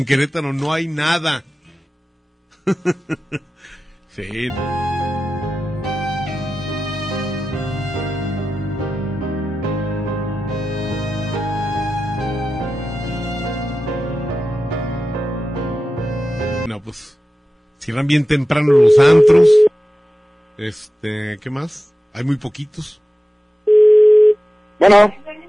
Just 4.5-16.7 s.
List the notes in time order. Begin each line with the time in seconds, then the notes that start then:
Already playing: C3 D#3 G#3 C4 F4 G#4 C5 D#5
4.56 F1 F3 G#3 C4 F4 G#4 C5 G#5
4.99 C4 F4 G#4 C5
5.41 G#1 F2 C3 F3 G#3 C4 F4 G#4 C5
5.83 G1 G2 C3 G3 C4 D#4 G4 C5 G5
6.26 G3 C4 D#4 G4 D#5
6.68 C4 D#4 G4 D#5
7.10 G3 C4 D#4 G4 C5
7.51 G1 C4 D#4 G4 C5
7.56 C4 F5
7.94 G1 G3 C4 D#4 G4 A#4
8.36 C4 D#4 G4 D#5
8.79 G1 G3 C4 D#4 G4 A#4
9.21 D#2 C4 D#4 G4 D#5
9.63 G#1 G#2 C3 D#3 G#3 C4 D#4 G#4 C5
10.05 G#3 C4 D#4 G#4 C5
10.48 G#2 D#3 G#3 C4 D#4 G#4 C5 D#5
10.90 G#1 C4 D#4 G#4 A#4
10.94 G#3
11.32 G#3 C4 D#4 G#4 A#4 G#5
11.36 G#4
11.74 G#1 C4 D#4 G#4 D#5
12.17 C2 G#2 D#3 G#3 C4 D#4 G#4 C5 G5
12.59 A#1 A#2 C#3 F3 A#3 C4 C#4 F4 A#4 C5 F5
13.02 A#2 F3 C4 C#4 F4
13.44 C4 C#4 F4 A#4 C5
13.86 A#2 F3 C4 C#4 F4 A#4 C5
14.28 A#1 C4 C#4 F4 A#4 D#5
14.70 A#1 F3 C4 C#4 F4 A#4 D#5
15.13 C#4 F4 A#4 C5
15.54 A#2 F3 C4 C#4 F4 A#4 C5
15.96 A#1 C4 C#4 F4 A#4 C5
16.00 C#4
16.39 F1 F2 C3 F3 G#3 C4 F4 G#4 C5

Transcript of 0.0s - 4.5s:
Querétaro. No hay nada. sí,